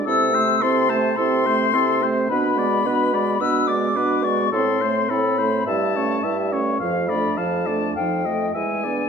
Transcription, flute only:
\new Staff \with { instrumentName = "Flute" } { \time 4/4 \key a \minor \tempo 4 = 106 e'''4 c'''8 a''8 c'''2 | b''2 e'''8 d'''4 cis'''8 | c'''4 b''4 a''4. r8 | f''8 b''8 a''4 g''4 gis''4 | }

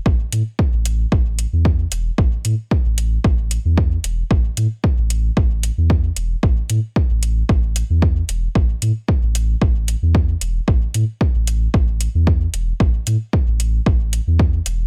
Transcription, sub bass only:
\new Staff \with { instrumentName = "Sub bass" } { \clef bass \time 4/4 \key c \major \tempo 4 = 113 a,,16 r16 a,16 r8 a,,8. a,,8. e,8. e,,16 r16 | a,,16 r16 a,16 r8 a,,8. a,,8. e,8. e,,16 r16 | a,,16 r16 a,16 r8 a,,8. a,,8. e,8. e,,16 r16 | a,,16 r16 a,16 r8 a,,8. a,,8. e,8. e,,16 r16 |
a,,16 r16 a,16 r8 a,,8. a,,8. e,8. e,,16 r16 | a,,16 r16 a,16 r8 a,,8. a,,8. e,8. e,,16 r16 | a,,16 r16 a,16 r8 a,,8. a,,8. e,8. e,,16 r16 | }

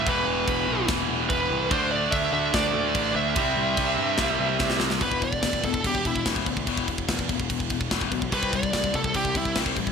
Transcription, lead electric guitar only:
\new Staff \with { instrumentName = "Lead electric guitar" } { \time 4/4 \key e \minor \tempo 4 = 145 b'2 r4 b'4 | c''8 d''8 e''8 e''8 d''4. e''8~ | e''2.~ e''8 r8 | b'8 d''4 a'8 g'8 e'8 r4 |
r1 | b'8 d''4 a'8 g'8 e'8 r4 | }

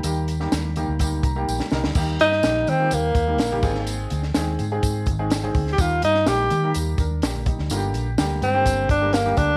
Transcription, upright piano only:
<<
  \new Staff \with { instrumentName = "Upright piano" } { \time 4/4 \key ees \major \tempo 4 = 125 r2 r8 bes''8 g''8 ees''8 | r1 | r1 | r2 r8 <d' bes'>8 <bes g'>8 <g ees'>8~ |
<g ees'>8 r2. r8 | }
  \new Staff \with { instrumentName = "Upright piano" } { \time 4/4 \key ees \major <ees g bes g'>8 r16 <ees g bes g'>8 r16 <ees g bes g'>16 r16 <ees g bes g'>8 r16 <ees g bes g'>8 r16 <ees g bes bes'>16 r16 | <ees g bes g'>8. r16 <ees g bes g'>8 r16 <ees g bes f' g'>8. r16 <ees g bes g'>16 r16 <ees g bes g'>16 <ees aes c' aes'>8~ | <ees aes c' aes'>8. r16 <ees aes c' aes'>8 r16 <ees aes c' aes'>8. r16 <ees aes c' aes'>16 r16 <ees aes c' aes'>8 r16 | <ees g bes g'>8. r16 <ees g bes g'>8 r16 <ees g bes g'>8. r4. |
<d g bes f' g'>8. r16 <d g bes g'>8 r16 <d g bes g'>8. r16 <d g bes g'>16 r16 <d g bes g'>8 r16 | }
>>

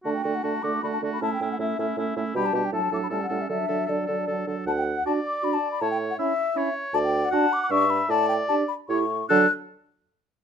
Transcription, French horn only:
\new Staff \with { instrumentName = "French horn" } { \time 3/4 \key d \major \tempo 4 = 155 a8 a8 a8 a8 a8 a8 | a8 a8 a8 a8 a8 a8 | g8 g8 fis8 fis8 g8 g8 | fis8 fis8 fis8 fis8 fis8 fis8 |
r4 d'4 d'4 | r4 cis'4 cis'4 | r4 d'4 d'4 | r4 d'4 e'4 |
fis8 r2 r8 | }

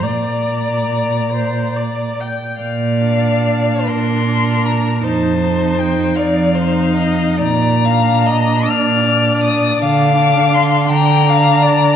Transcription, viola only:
\new Staff \with { instrumentName = "Viola" } { \time 6/8 \key bes \major \tempo 4. = 50 d''4. c''8 d''8 g''8 | r8 d'4. d'4 | ees'8 ees'4. ees'4 | r8 d'4. d'4 |
d'8 d'4. d'4 | }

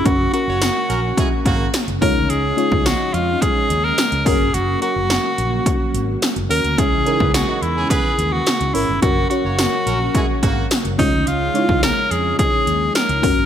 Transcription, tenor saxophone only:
\new Staff \with { instrumentName = "Tenor saxophone" } { \time 4/4 \key cis \dorian \tempo 4 = 107 fis'8 fis'2~ fis'8 r8 ais'8 | gis'4 fis'8 eis'8 gis'8. ais'8. gis'8 | fis'8 fis'2~ fis'8 r8 ais'8 | gis'4 fis'8 e'8 gis'8. fis'8. e'8 |
fis'8 fis'2~ fis'8 r8 dis'8 | eis'4 ais'8 gis'8 gis'4 ais'4 | }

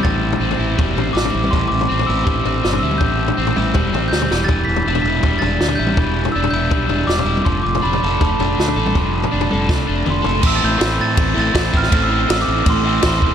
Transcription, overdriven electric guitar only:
\new Staff \with { instrumentName = "Overdriven electric guitar" } { \time 4/4 \key a \minor \tempo 4 = 162 <a, g c' e'>4 c'8 e'8 g8 c'8 g8 e'8 | a,4 c'8 e'8 g8 c'8 g8 e'8 | a,4 c'8 e'8 g8 c'8 g8 e8 | e4 d'8 e'8 g8 d'8 g8 e'8 |
e4 d'8 e'8 g8 d'8 g8 e'8 | f4 d'8 a'8 a8 d'8 a8 a'8 | f4 d'8 a'8 a8 d'8 a8 a'8 | <a, e a c' e'>8 <a c' e'>8 <e a c' e'>4. <a c' e'>8 <a, e a c' e'>8 <a c' e'>8 |
<a, e a c' e'>8 <a c' e'>8 <e a c' e'>4. <a c' e'>8 <a, e a c' e'>8 <a c' e'>8 | }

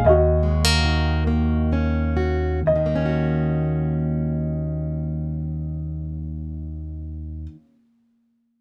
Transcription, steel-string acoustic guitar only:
\new Staff \with { instrumentName = "Steel-string acoustic guitar" } { \time 6/8 \key ees \minor \tempo 4. = 40 << { r8 aes16 bes8. bes8 des'8 ges'8 | <ees bes des' ges'>2.~ | <ees bes des' ges'>2. | } \\ { ees,4 ees2 | ees,2.~ | ees,2. | } >> }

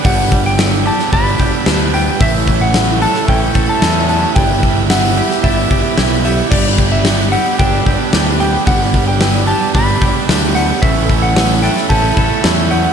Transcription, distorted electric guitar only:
\new Staff \with { instrumentName = "Distorted electric guitar" } { \time 4/4 \key e \dorian \tempo 4 = 111 <g, d g b d'>8 <g, d g b d'>8 <g, d g b d'>8 <g, d g b d'>8 <g, d g b d'>8 <g, d g b d'>8 <g, d g b d'>8 <g, d g b d'>8 | <a, e a cis' e'>8 <a, e a cis' e'>8 <a, e a cis' e'>8 <a, e a cis' e'>8 <a, e a cis' e'>8 <a, e a cis' e'>8 <a, e a cis' e'>8 <a, e a cis' e'>8 | <g b e' g'>8 <g b e' g'>8 <g b e' g'>8 <g b e' g'>8 <g b e' g'>8 <g b e' g'>8 <g b e' g'>8 <g b e' g'>8 | <g b d' g'>8 <g b d' g'>8 <g b d' g'>8 <g b d' g'>8 <g b d' g'>8 <g b d' g'>8 <g b d' g'>8 <g b d' g'>8 |
<g b d' g'>8 <g b d' g'>8 <g b d' g'>8 <g b d' g'>8 <g b d' g'>8 <g b d' g'>8 <g b d' g'>8 <g b d' g'>8 | <a cis' e' a'>8 <a cis' e' a'>8 <a cis' e' a'>8 <a cis' e' a'>8 <a cis' e' a'>8 <a cis' e' a'>8 <a cis' e' a'>8 <a cis' e' a'>8 | }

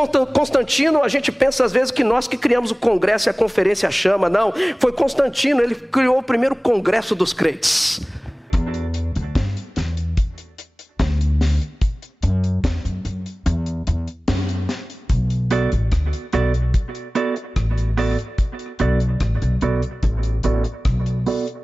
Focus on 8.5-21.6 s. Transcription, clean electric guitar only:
\new Staff \with { instrumentName = "Clean electric guitar" } { \time 4/4 \key b \minor \tempo 4 = 73 r1 | r1 | r8 <b fis' a' d''>8 r8 <b fis' a' d''>8 r8 <b fis' a' d''>8 r8 <b fis' a' d''>8 | r8 <b fis' a' d''>8 r8 <b fis' a' d''>8 r8 <b fis' a' d''>8 r8 <b fis' a' d''>8 | }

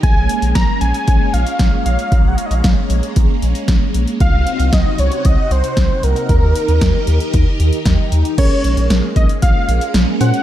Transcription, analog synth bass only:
\new Staff \with { instrumentName = "Analog synth bass" } { \clef bass \time 4/4 \key bes \minor \tempo 4 = 115 bes,,16 bes,,16 r16 bes,,16 bes,,16 r16 bes,,16 r16 bes,,16 r16 bes,,16 r16 bes,,16 r16 bes,,16 r16 | bes,,16 bes,,16 r16 bes,,16 bes,,16 r16 bes,,16 r16 bes,,16 r16 bes,,16 r16 bes,,16 r16 bes,,16 r16 | c,16 c,16 r16 c,16 c,16 r16 c,16 r16 c,16 r16 c,16 r16 c,16 r16 c,16 r16 | ees,16 ees,16 r16 ees,16 ees,16 r16 ees,16 r16 ees,16 r16 ees,16 r16 ees,16 r16 ees,16 r16 |
bes,,16 r16 bes,,16 bes,,16 bes,,16 r16 bes,,16 r16 bes,,16 r16 bes,,16 r16 bes,,16 r16 bes,16 r16 | }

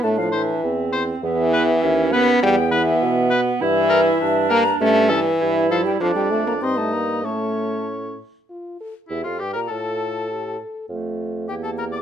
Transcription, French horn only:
\new Staff \with { instrumentName = "French horn" } { \time 2/4 \key e \phrygian \tempo 4 = 100 a16 f16 e4 r8 | e4. b8 | g8 e4 r8 | \key a \phrygian e4. bes8 |
a8 e4 f16 g16 | f16 g16 a16 bes16 c'16 a16 bes8 | a4 r4 | f'8 a'8 g'4 |
f'4 g'8 a'8 | f'4 g'4 | }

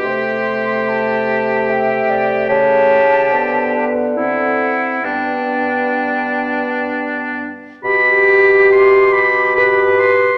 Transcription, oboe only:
\new Staff \with { instrumentName = "Oboe" } { \time 3/4 \key g \major \tempo 4 = 70 g'2. | g'4. r8 e'4 | d'2~ d'8 r8 | b''4 c'''8 b''8 b''8 c'''8 | }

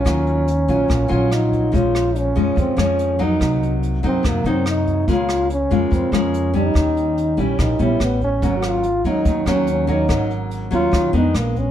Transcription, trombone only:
\new Staff \with { instrumentName = "Trombone" } { \time 4/4 \key aes \mixolydian \tempo 4 = 144 des'2. ees'4 | f'4 des'4 c'8 des'4 ees'8~ | ees'4 r8 c'8 bes8 c'8 ees'4 | f'4 des'4 c'8 des'4 ees'8~ |
ees'4. des'8 ees'8 fes'8 b8 cis'8~ | \tuplet 3/2 { cis'8 ges'16 f'8.~ } f'8 ees'4 des'8 des'8 ees'8~ | ees'8 r4 f'4 ees'8 bes8 des'8 | }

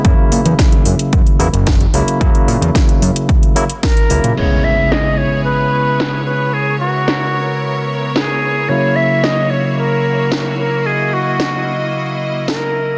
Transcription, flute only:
\new Staff \with { instrumentName = "Flute" } { \time 4/4 \key cis \dorian \tempo 4 = 111 r1 | r2. ais'4 | cis''8 e''8 dis''8 cis''8 b'4. b'8 | gis'8 fis'2 r8 gis'4 |
cis''8 e''8 dis''8 cis''8 ais'4. ais'8 | gis'8 fis'2 r8 ais'4 | }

